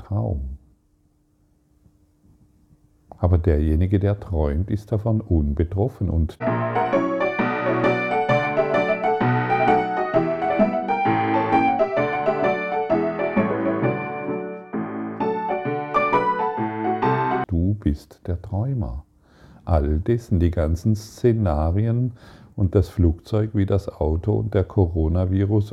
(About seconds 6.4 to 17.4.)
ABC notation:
X:1
M:4/4
L:1/16
Q:"Swing" 1/4=130
K:Bdor
V:1 name="Honky-tonk piano"
[_Be]2 [^Af]2 [Ec]2 [Fd]4 [Ec]2 [Fd]2 [=Af]2 | [K:D] d f [Ge]2 d e [Af]4 g e [Af]2 [F^d]2 | [Ge]2 f d e f [_Bg]4 [ca]2 g f [Ge]2 | d f [Ge]2 [Fd]2 [Af]2 [^Ge]2 [Fd]2 c B [Ec]2 |
[Fd]12 [Aa]2 [Fdf]2- | [Fdf]2 [dd']2 [Bb]2 [Afa]4 [Ff]2 [Aa]2 [Ff]2 |]
V:2 name="Honky-tonk piano" clef=bass
[^A,,,^A,,]4 [F,C]4 [B,,,B,,]4 [F,B,D]4 | [K:D] [D,,D,]4 [F,A,D]4 [B,,,B,,]4 [F,A,^D]4 | [E,,E,]4 [G,B,E]4 [A,,,A,,]4 [E,_B,C]4 | [D,,D,]4 [F,A,D]4 [E,,E,^G,D]4 [A,,,A,,=G,A,E]4 |
[D,,D,]4 [F,A,D]4 [A,,,A,,]4 [F,A,D]4 | D,4 [F,A,D]4 A,,4 [=C,,=C,]4 |]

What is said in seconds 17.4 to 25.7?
du bist der Träumer. All dessen, die ganzen Szenarien und das Flugzeug wie das Auto und der Coronavirus